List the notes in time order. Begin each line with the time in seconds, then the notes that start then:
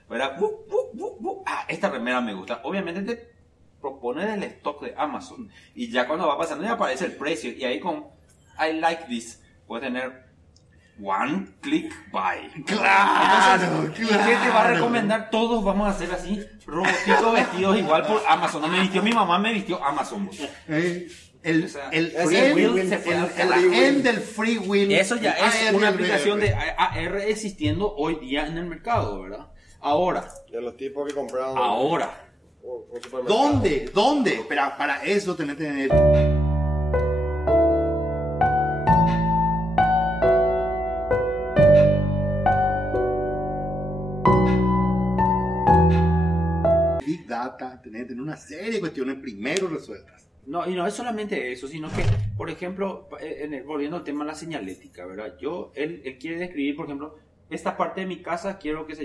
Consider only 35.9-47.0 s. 35.90 D2 D5
36.94 B4
37.47 E4 A4 E5
38.41 F#5
38.87 A1 A5
39.78 F#5
40.22 F#4 B4 E5
41.11 B4
41.56 G1 D5
42.46 F#5
42.94 F#4 B4
44.25 B1 F#4 B4 B5
45.18 A5
45.67 E2 F#4 B4 G#5
46.65 E5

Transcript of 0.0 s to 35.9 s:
¿verdad? Bu, bu, bu, bu. Ah, esta remera me gusta. Obviamente te propone del stock de Amazon y ya cuando va pasando ya aparece el precio y ahí con I like this puedes tener one click buy. Claro, Entonces, ¿Y qué te va a claro. recomendar? Todos vamos a hacer así, robotitos vestidos igual por Amazon. No me vistió mi mamá, me vistió Amazon. Eh, El, O sea, el free will will, se fue el, el free will. end del free will. Eso ya es el una aplicación de AR existiendo hoy día en el mercado, ¿verdad? Ahora, De los tipos que compraron ahora. ¿Dónde? ¿Dónde? Pero para eso tenés que tener